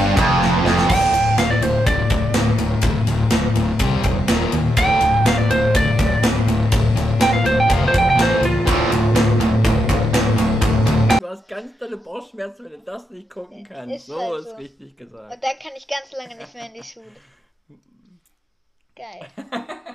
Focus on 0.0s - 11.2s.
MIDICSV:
0, 0, Header, 1, 5, 480
1, 0, Start_track
1, 0, Key_signature, -1, "minor"
1, 0, Tempo, 486224
1, 877, Time_signature, 4, 2, 24, 8
1, 11046, End_track
2, 0, Start_track
2, 0, Title_t, "Lead electric guitar"
2, 0, Program_c, 0, 29
2, 882, Note_on_c, 0, 79, 89
2, 1344, Note_off_c, 0, 79, 0
2, 1367, Note_on_c, 0, 77, 84
2, 1478, Note_off_c, 0, 77, 0
2, 1484, Note_on_c, 0, 74, 78
2, 1609, Note_off_c, 0, 74, 0
2, 1609, Note_on_c, 0, 72, 77
2, 1835, Note_off_c, 0, 72, 0
2, 1845, Note_on_c, 0, 74, 83
2, 2305, Note_off_c, 0, 74, 0
2, 4720, Note_on_c, 0, 79, 95
2, 5183, Note_off_c, 0, 79, 0
2, 5209, Note_on_c, 0, 77, 94
2, 5310, Note_off_c, 0, 77, 0
2, 5310, Note_on_c, 0, 74, 92
2, 5429, Note_off_c, 0, 74, 0
2, 5436, Note_on_c, 0, 72, 85
2, 5668, Note_off_c, 0, 72, 0
2, 5689, Note_on_c, 0, 74, 98
2, 6148, Note_off_c, 0, 74, 0
2, 7131, Note_on_c, 0, 79, 96
2, 7232, Note_off_c, 0, 79, 0
2, 7235, Note_on_c, 0, 77, 91
2, 7352, Note_off_c, 0, 77, 0
2, 7366, Note_on_c, 0, 72, 101
2, 7477, Note_off_c, 0, 72, 0
2, 7502, Note_on_c, 0, 79, 88
2, 7630, Note_off_c, 0, 79, 0
2, 7630, Note_on_c, 0, 77, 84
2, 7730, Note_off_c, 0, 77, 0
2, 7776, Note_on_c, 0, 72, 88
2, 7864, Note_off_c, 0, 72, 0
2, 7879, Note_on_c, 0, 79, 84
2, 7974, Note_off_c, 0, 79, 0
2, 7996, Note_on_c, 0, 79, 94
2, 8093, Note_off_c, 0, 79, 0
2, 8114, Note_on_c, 0, 72, 87
2, 8329, Note_off_c, 0, 72, 0
2, 8343, Note_on_c, 0, 65, 85
2, 9262, Note_off_c, 0, 65, 0
2, 10963, Note_on_c, 0, 79, 111
2, 11046, Note_off_c, 0, 79, 0
2, 11046, End_track
3, 0, Start_track
3, 0, Title_t, "Distorted electric guitar"
3, 0, Program_c, 1, 30
3, 0, Note_on_c, 1, 43, 98
3, 155, Note_off_c, 1, 43, 0
3, 163, Note_on_c, 1, 41, 97
3, 626, Note_off_c, 1, 41, 0
3, 638, Note_on_c, 1, 41, 105
3, 864, Note_off_c, 1, 41, 0
3, 868, Note_on_c, 1, 38, 75
3, 878, Note_on_c, 1, 45, 90
3, 880, Note_on_c, 1, 50, 87
3, 1095, Note_off_c, 1, 38, 0
3, 1103, Note_off_c, 1, 45, 0
3, 1104, Note_off_c, 1, 50, 0
3, 1107, Note_on_c, 1, 38, 61
3, 1119, Note_on_c, 1, 45, 71
3, 1327, Note_off_c, 1, 38, 0
3, 1333, Note_off_c, 1, 45, 0
3, 1356, Note_on_c, 1, 38, 57
3, 1361, Note_on_c, 1, 45, 67
3, 1572, Note_off_c, 1, 38, 0
3, 1574, Note_off_c, 1, 45, 0
3, 1598, Note_on_c, 1, 38, 58
3, 1605, Note_on_c, 1, 45, 68
3, 1813, Note_off_c, 1, 38, 0
3, 1816, Note_off_c, 1, 45, 0
3, 1837, Note_on_c, 1, 38, 74
3, 1847, Note_on_c, 1, 45, 86
3, 2052, Note_off_c, 1, 38, 0
3, 2057, Note_off_c, 1, 45, 0
3, 2076, Note_on_c, 1, 38, 66
3, 2085, Note_on_c, 1, 45, 71
3, 2291, Note_off_c, 1, 38, 0
3, 2296, Note_off_c, 1, 45, 0
3, 2315, Note_on_c, 1, 38, 80
3, 2322, Note_on_c, 1, 45, 81
3, 2531, Note_off_c, 1, 38, 0
3, 2534, Note_off_c, 1, 45, 0
3, 2553, Note_on_c, 1, 38, 61
3, 2559, Note_on_c, 1, 45, 75
3, 2770, Note_off_c, 1, 38, 0
3, 2773, Note_off_c, 1, 45, 0
3, 2804, Note_on_c, 1, 38, 70
3, 2804, Note_on_c, 1, 45, 78
3, 3015, Note_off_c, 1, 38, 0
3, 3015, Note_off_c, 1, 45, 0
3, 3035, Note_on_c, 1, 38, 65
3, 3036, Note_on_c, 1, 45, 70
3, 3251, Note_off_c, 1, 38, 0
3, 3251, Note_off_c, 1, 45, 0
3, 3283, Note_on_c, 1, 38, 61
3, 3287, Note_on_c, 1, 45, 76
3, 3494, Note_off_c, 1, 38, 0
3, 3497, Note_off_c, 1, 45, 0
3, 3516, Note_on_c, 1, 38, 62
3, 3516, Note_on_c, 1, 45, 70
3, 3731, Note_off_c, 1, 38, 0
3, 3731, Note_off_c, 1, 45, 0
3, 3765, Note_on_c, 1, 48, 86
3, 3765, Note_on_c, 1, 55, 96
3, 3782, Note_on_c, 1, 60, 94
3, 3985, Note_off_c, 1, 48, 0
3, 3985, Note_off_c, 1, 55, 0
3, 3994, Note_off_c, 1, 60, 0
3, 4005, Note_on_c, 1, 48, 65
3, 4009, Note_on_c, 1, 55, 75
3, 4215, Note_off_c, 1, 48, 0
3, 4217, Note_off_c, 1, 55, 0
3, 4245, Note_on_c, 1, 39, 90
3, 4246, Note_on_c, 1, 46, 87
3, 4254, Note_on_c, 1, 51, 91
3, 4465, Note_off_c, 1, 39, 0
3, 4466, Note_off_c, 1, 46, 0
3, 4470, Note_off_c, 1, 51, 0
3, 4490, Note_on_c, 1, 39, 64
3, 4490, Note_on_c, 1, 46, 72
3, 4698, Note_off_c, 1, 39, 0
3, 4698, Note_off_c, 1, 46, 0
3, 4722, Note_on_c, 1, 38, 87
3, 4726, Note_on_c, 1, 45, 88
3, 4738, Note_on_c, 1, 50, 97
3, 4944, Note_off_c, 1, 38, 0
3, 4946, Note_off_c, 1, 45, 0
3, 4952, Note_off_c, 1, 50, 0
3, 4962, Note_on_c, 1, 38, 59
3, 4968, Note_on_c, 1, 45, 78
3, 5174, Note_off_c, 1, 38, 0
3, 5177, Note_off_c, 1, 45, 0
3, 5196, Note_on_c, 1, 38, 72
3, 5202, Note_on_c, 1, 45, 75
3, 5411, Note_off_c, 1, 38, 0
3, 5414, Note_off_c, 1, 45, 0
3, 5431, Note_on_c, 1, 38, 64
3, 5434, Note_on_c, 1, 45, 66
3, 5649, Note_off_c, 1, 38, 0
3, 5650, Note_off_c, 1, 45, 0
3, 5670, Note_on_c, 1, 38, 74
3, 5670, Note_on_c, 1, 45, 83
3, 5888, Note_off_c, 1, 45, 0
3, 5889, Note_off_c, 1, 38, 0
3, 5908, Note_on_c, 1, 38, 72
3, 5913, Note_on_c, 1, 45, 72
3, 6127, Note_off_c, 1, 38, 0
3, 6130, Note_off_c, 1, 45, 0
3, 6148, Note_on_c, 1, 38, 73
3, 6155, Note_on_c, 1, 45, 80
3, 6368, Note_off_c, 1, 38, 0
3, 6371, Note_off_c, 1, 45, 0
3, 6394, Note_on_c, 1, 38, 65
3, 6399, Note_on_c, 1, 45, 80
3, 6611, Note_off_c, 1, 38, 0
3, 6613, Note_off_c, 1, 45, 0
3, 6639, Note_on_c, 1, 38, 71
3, 6641, Note_on_c, 1, 45, 71
3, 6853, Note_off_c, 1, 38, 0
3, 6854, Note_off_c, 1, 45, 0
3, 6867, Note_on_c, 1, 38, 70
3, 6871, Note_on_c, 1, 45, 71
3, 7087, Note_off_c, 1, 38, 0
3, 7089, Note_off_c, 1, 45, 0
3, 7104, Note_on_c, 1, 45, 74
3, 7106, Note_on_c, 1, 38, 73
3, 7326, Note_off_c, 1, 45, 0
3, 7327, Note_off_c, 1, 38, 0
3, 7346, Note_on_c, 1, 45, 75
3, 7347, Note_on_c, 1, 38, 68
3, 7567, Note_off_c, 1, 45, 0
3, 7568, Note_off_c, 1, 38, 0
3, 7581, Note_on_c, 1, 41, 82
3, 7595, Note_on_c, 1, 48, 91
3, 7602, Note_on_c, 1, 53, 105
3, 7814, Note_off_c, 1, 41, 0
3, 7821, Note_off_c, 1, 48, 0
3, 7825, Note_off_c, 1, 53, 0
3, 7825, Note_on_c, 1, 41, 64
3, 7834, Note_on_c, 1, 48, 72
3, 8047, Note_off_c, 1, 41, 0
3, 8051, Note_off_c, 1, 48, 0
3, 8065, Note_on_c, 1, 45, 86
3, 8082, Note_on_c, 1, 52, 85
3, 8090, Note_on_c, 1, 57, 98
3, 8297, Note_off_c, 1, 45, 0
3, 8299, Note_off_c, 1, 52, 0
3, 8308, Note_on_c, 1, 45, 69
3, 8309, Note_off_c, 1, 57, 0
3, 8311, Note_on_c, 1, 52, 75
3, 8529, Note_off_c, 1, 45, 0
3, 8530, Note_off_c, 1, 52, 0
3, 8542, Note_on_c, 1, 38, 81
3, 8558, Note_on_c, 1, 45, 89
3, 8561, Note_on_c, 1, 50, 92
3, 8775, Note_off_c, 1, 38, 0
3, 8783, Note_off_c, 1, 45, 0
3, 8785, Note_off_c, 1, 50, 0
3, 8791, Note_on_c, 1, 38, 67
3, 8796, Note_on_c, 1, 45, 75
3, 9010, Note_off_c, 1, 38, 0
3, 9013, Note_off_c, 1, 45, 0
3, 9042, Note_on_c, 1, 38, 75
3, 9045, Note_on_c, 1, 45, 79
3, 9256, Note_off_c, 1, 38, 0
3, 9257, Note_off_c, 1, 45, 0
3, 9280, Note_on_c, 1, 38, 70
3, 9288, Note_on_c, 1, 45, 73
3, 9495, Note_off_c, 1, 38, 0
3, 9499, Note_off_c, 1, 45, 0
3, 9519, Note_on_c, 1, 38, 70
3, 9525, Note_on_c, 1, 45, 88
3, 9735, Note_off_c, 1, 38, 0
3, 9737, Note_off_c, 1, 45, 0
3, 9765, Note_on_c, 1, 38, 65
3, 9770, Note_on_c, 1, 45, 77
3, 9977, Note_off_c, 1, 38, 0
3, 9980, Note_off_c, 1, 45, 0
3, 10014, Note_on_c, 1, 38, 74
3, 10021, Note_on_c, 1, 45, 78
3, 10215, Note_off_c, 1, 38, 0
3, 10224, Note_off_c, 1, 45, 0
3, 10227, Note_on_c, 1, 38, 67
3, 10236, Note_on_c, 1, 45, 69
3, 10449, Note_off_c, 1, 38, 0
3, 10453, Note_off_c, 1, 45, 0
3, 10478, Note_on_c, 1, 38, 75
3, 10489, Note_on_c, 1, 45, 81
3, 10695, Note_off_c, 1, 38, 0
3, 10700, Note_off_c, 1, 45, 0
3, 10728, Note_on_c, 1, 45, 78
3, 10730, Note_on_c, 1, 38, 69
3, 10940, Note_off_c, 1, 45, 0
3, 10941, Note_off_c, 1, 38, 0
3, 10955, Note_on_c, 1, 38, 74
3, 10958, Note_on_c, 1, 45, 70
3, 11046, Note_off_c, 1, 38, 0
3, 11046, Note_off_c, 1, 45, 0
3, 11046, End_track
4, 0, Start_track
4, 0, Title_t, "Fingered electric bass"
4, 0, Program_c, 2, 33
4, 0, Note_on_c, 2, 31, 85
4, 130, Note_off_c, 2, 31, 0
4, 169, Note_on_c, 2, 29, 88
4, 609, Note_off_c, 2, 29, 0
4, 635, Note_on_c, 2, 29, 84
4, 859, Note_off_c, 2, 29, 0
4, 885, Note_on_c, 2, 26, 93
4, 1032, Note_off_c, 2, 26, 0
4, 1103, Note_on_c, 2, 26, 90
4, 1257, Note_off_c, 2, 26, 0
4, 1349, Note_on_c, 2, 26, 84
4, 1501, Note_off_c, 2, 26, 0
4, 1577, Note_on_c, 2, 26, 79
4, 1733, Note_off_c, 2, 26, 0
4, 1840, Note_on_c, 2, 26, 86
4, 1989, Note_off_c, 2, 26, 0
4, 2076, Note_on_c, 2, 26, 83
4, 2226, Note_off_c, 2, 26, 0
4, 2308, Note_on_c, 2, 26, 81
4, 2460, Note_off_c, 2, 26, 0
4, 2544, Note_on_c, 2, 26, 80
4, 2698, Note_off_c, 2, 26, 0
4, 2788, Note_on_c, 2, 26, 91
4, 2940, Note_off_c, 2, 26, 0
4, 3033, Note_on_c, 2, 26, 89
4, 3184, Note_off_c, 2, 26, 0
4, 3269, Note_on_c, 2, 26, 84
4, 3421, Note_off_c, 2, 26, 0
4, 3508, Note_on_c, 2, 26, 78
4, 3660, Note_off_c, 2, 26, 0
4, 3746, Note_on_c, 2, 36, 91
4, 3899, Note_off_c, 2, 36, 0
4, 3986, Note_on_c, 2, 28, 82
4, 4139, Note_off_c, 2, 28, 0
4, 4234, Note_on_c, 2, 27, 84
4, 4385, Note_off_c, 2, 27, 0
4, 4472, Note_on_c, 2, 39, 81
4, 4623, Note_off_c, 2, 39, 0
4, 4705, Note_on_c, 2, 26, 86
4, 4858, Note_off_c, 2, 26, 0
4, 4944, Note_on_c, 2, 26, 91
4, 5098, Note_off_c, 2, 26, 0
4, 5178, Note_on_c, 2, 26, 86
4, 5334, Note_off_c, 2, 26, 0
4, 5414, Note_on_c, 2, 26, 76
4, 5571, Note_off_c, 2, 26, 0
4, 5669, Note_on_c, 2, 26, 97
4, 5821, Note_off_c, 2, 26, 0
4, 5913, Note_on_c, 2, 26, 82
4, 6064, Note_off_c, 2, 26, 0
4, 6140, Note_on_c, 2, 26, 82
4, 6295, Note_off_c, 2, 26, 0
4, 6384, Note_on_c, 2, 26, 89
4, 6538, Note_off_c, 2, 26, 0
4, 6638, Note_on_c, 2, 26, 92
4, 6788, Note_off_c, 2, 26, 0
4, 6860, Note_on_c, 2, 26, 87
4, 7015, Note_off_c, 2, 26, 0
4, 7102, Note_on_c, 2, 26, 86
4, 7257, Note_off_c, 2, 26, 0
4, 7345, Note_on_c, 2, 26, 84
4, 7499, Note_off_c, 2, 26, 0
4, 7594, Note_on_c, 2, 29, 98
4, 7745, Note_off_c, 2, 29, 0
4, 7837, Note_on_c, 2, 29, 85
4, 7987, Note_off_c, 2, 29, 0
4, 8051, Note_on_c, 2, 33, 83
4, 8209, Note_off_c, 2, 33, 0
4, 8301, Note_on_c, 2, 37, 86
4, 8456, Note_off_c, 2, 37, 0
4, 8558, Note_on_c, 2, 26, 91
4, 8708, Note_off_c, 2, 26, 0
4, 8789, Note_on_c, 2, 26, 84
4, 8942, Note_off_c, 2, 26, 0
4, 9023, Note_on_c, 2, 26, 88
4, 9177, Note_off_c, 2, 26, 0
4, 9260, Note_on_c, 2, 26, 82
4, 9416, Note_off_c, 2, 26, 0
4, 9524, Note_on_c, 2, 26, 101
4, 9672, Note_off_c, 2, 26, 0
4, 9758, Note_on_c, 2, 26, 89
4, 9909, Note_off_c, 2, 26, 0
4, 9997, Note_on_c, 2, 26, 88
4, 10148, Note_off_c, 2, 26, 0
4, 10236, Note_on_c, 2, 26, 79
4, 10387, Note_off_c, 2, 26, 0
4, 10483, Note_on_c, 2, 26, 92
4, 10632, Note_off_c, 2, 26, 0
4, 10708, Note_on_c, 2, 26, 89
4, 10862, Note_off_c, 2, 26, 0
4, 10943, Note_on_c, 2, 26, 90
4, 11046, Note_off_c, 2, 26, 0
4, 11046, End_track
5, 0, Start_track
5, 0, Title_t, "Drums"
5, 169, Note_on_c, 9, 36, 115
5, 175, Note_on_c, 9, 51, 72
5, 267, Note_off_c, 9, 36, 0
5, 273, Note_off_c, 9, 51, 0
5, 418, Note_on_c, 9, 38, 63
5, 516, Note_off_c, 9, 38, 0
5, 655, Note_on_c, 9, 38, 90
5, 754, Note_off_c, 9, 38, 0
5, 767, Note_on_c, 9, 38, 79
5, 866, Note_off_c, 9, 38, 0
5, 886, Note_on_c, 9, 36, 117
5, 887, Note_on_c, 9, 49, 111
5, 984, Note_off_c, 9, 36, 0
5, 985, Note_off_c, 9, 49, 0
5, 1124, Note_on_c, 9, 51, 70
5, 1222, Note_off_c, 9, 51, 0
5, 1360, Note_on_c, 9, 51, 88
5, 1363, Note_on_c, 9, 38, 97
5, 1459, Note_off_c, 9, 51, 0
5, 1462, Note_off_c, 9, 38, 0
5, 1603, Note_on_c, 9, 51, 71
5, 1702, Note_off_c, 9, 51, 0
5, 1842, Note_on_c, 9, 36, 103
5, 1843, Note_on_c, 9, 51, 85
5, 1941, Note_off_c, 9, 36, 0
5, 1942, Note_off_c, 9, 51, 0
5, 2072, Note_on_c, 9, 51, 66
5, 2078, Note_on_c, 9, 36, 90
5, 2171, Note_off_c, 9, 51, 0
5, 2177, Note_off_c, 9, 36, 0
5, 2309, Note_on_c, 9, 51, 90
5, 2312, Note_on_c, 9, 38, 107
5, 2408, Note_off_c, 9, 51, 0
5, 2411, Note_off_c, 9, 38, 0
5, 2551, Note_on_c, 9, 51, 68
5, 2650, Note_off_c, 9, 51, 0
5, 2779, Note_on_c, 9, 51, 90
5, 2792, Note_on_c, 9, 36, 109
5, 2878, Note_off_c, 9, 51, 0
5, 2891, Note_off_c, 9, 36, 0
5, 3031, Note_on_c, 9, 51, 63
5, 3130, Note_off_c, 9, 51, 0
5, 3262, Note_on_c, 9, 51, 79
5, 3265, Note_on_c, 9, 38, 105
5, 3361, Note_off_c, 9, 51, 0
5, 3364, Note_off_c, 9, 38, 0
5, 3509, Note_on_c, 9, 51, 61
5, 3608, Note_off_c, 9, 51, 0
5, 3744, Note_on_c, 9, 51, 88
5, 3751, Note_on_c, 9, 36, 101
5, 3843, Note_off_c, 9, 51, 0
5, 3849, Note_off_c, 9, 36, 0
5, 3983, Note_on_c, 9, 51, 62
5, 3991, Note_on_c, 9, 36, 86
5, 4082, Note_off_c, 9, 51, 0
5, 4090, Note_off_c, 9, 36, 0
5, 4225, Note_on_c, 9, 51, 83
5, 4228, Note_on_c, 9, 38, 109
5, 4324, Note_off_c, 9, 51, 0
5, 4327, Note_off_c, 9, 38, 0
5, 4464, Note_on_c, 9, 51, 67
5, 4562, Note_off_c, 9, 51, 0
5, 4706, Note_on_c, 9, 51, 99
5, 4710, Note_on_c, 9, 36, 114
5, 4805, Note_off_c, 9, 51, 0
5, 4808, Note_off_c, 9, 36, 0
5, 4943, Note_on_c, 9, 51, 66
5, 5042, Note_off_c, 9, 51, 0
5, 5190, Note_on_c, 9, 51, 84
5, 5193, Note_on_c, 9, 38, 109
5, 5289, Note_off_c, 9, 51, 0
5, 5292, Note_off_c, 9, 38, 0
5, 5435, Note_on_c, 9, 51, 67
5, 5534, Note_off_c, 9, 51, 0
5, 5674, Note_on_c, 9, 51, 97
5, 5675, Note_on_c, 9, 36, 113
5, 5772, Note_off_c, 9, 51, 0
5, 5774, Note_off_c, 9, 36, 0
5, 5912, Note_on_c, 9, 51, 70
5, 5913, Note_on_c, 9, 36, 91
5, 6011, Note_off_c, 9, 51, 0
5, 6012, Note_off_c, 9, 36, 0
5, 6154, Note_on_c, 9, 51, 100
5, 6157, Note_on_c, 9, 38, 112
5, 6253, Note_off_c, 9, 51, 0
5, 6255, Note_off_c, 9, 38, 0
5, 6400, Note_on_c, 9, 51, 67
5, 6499, Note_off_c, 9, 51, 0
5, 6631, Note_on_c, 9, 51, 98
5, 6636, Note_on_c, 9, 36, 110
5, 6730, Note_off_c, 9, 51, 0
5, 6735, Note_off_c, 9, 36, 0
5, 6880, Note_on_c, 9, 51, 63
5, 6979, Note_off_c, 9, 51, 0
5, 7113, Note_on_c, 9, 51, 84
5, 7116, Note_on_c, 9, 38, 110
5, 7212, Note_off_c, 9, 51, 0
5, 7215, Note_off_c, 9, 38, 0
5, 7362, Note_on_c, 9, 51, 61
5, 7461, Note_off_c, 9, 51, 0
5, 7599, Note_on_c, 9, 36, 106
5, 7601, Note_on_c, 9, 51, 79
5, 7698, Note_off_c, 9, 36, 0
5, 7700, Note_off_c, 9, 51, 0
5, 7839, Note_on_c, 9, 51, 68
5, 7840, Note_on_c, 9, 36, 84
5, 7938, Note_off_c, 9, 51, 0
5, 7939, Note_off_c, 9, 36, 0
5, 8084, Note_on_c, 9, 51, 91
5, 8087, Note_on_c, 9, 38, 110
5, 8183, Note_off_c, 9, 51, 0
5, 8186, Note_off_c, 9, 38, 0
5, 8322, Note_on_c, 9, 51, 67
5, 8421, Note_off_c, 9, 51, 0
5, 8561, Note_on_c, 9, 36, 112
5, 8564, Note_on_c, 9, 51, 96
5, 8660, Note_off_c, 9, 36, 0
5, 8663, Note_off_c, 9, 51, 0
5, 8806, Note_on_c, 9, 51, 69
5, 8905, Note_off_c, 9, 51, 0
5, 9040, Note_on_c, 9, 51, 88
5, 9043, Note_on_c, 9, 38, 103
5, 9138, Note_off_c, 9, 51, 0
5, 9141, Note_off_c, 9, 38, 0
5, 9286, Note_on_c, 9, 51, 66
5, 9385, Note_off_c, 9, 51, 0
5, 9522, Note_on_c, 9, 36, 107
5, 9527, Note_on_c, 9, 51, 90
5, 9621, Note_off_c, 9, 36, 0
5, 9626, Note_off_c, 9, 51, 0
5, 9764, Note_on_c, 9, 36, 84
5, 9769, Note_on_c, 9, 51, 74
5, 9863, Note_off_c, 9, 36, 0
5, 9868, Note_off_c, 9, 51, 0
5, 10010, Note_on_c, 9, 51, 101
5, 10013, Note_on_c, 9, 38, 107
5, 10108, Note_off_c, 9, 51, 0
5, 10111, Note_off_c, 9, 38, 0
5, 10248, Note_on_c, 9, 51, 70
5, 10347, Note_off_c, 9, 51, 0
5, 10482, Note_on_c, 9, 36, 118
5, 10482, Note_on_c, 9, 51, 100
5, 10580, Note_off_c, 9, 36, 0
5, 10581, Note_off_c, 9, 51, 0
5, 10728, Note_on_c, 9, 51, 70
5, 10827, Note_off_c, 9, 51, 0
5, 10961, Note_on_c, 9, 51, 87
5, 10964, Note_on_c, 9, 38, 109
5, 11046, Note_off_c, 9, 38, 0
5, 11046, Note_off_c, 9, 51, 0
5, 11046, End_track
0, 0, End_of_file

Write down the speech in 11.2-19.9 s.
Du hast ganz tolle Bauchschmerzen, wenn du das nicht gucken kannst. Ist so halt ist richtig gesagt. Und dann kann ich ganz lange nicht mehr in die Schule. Geil.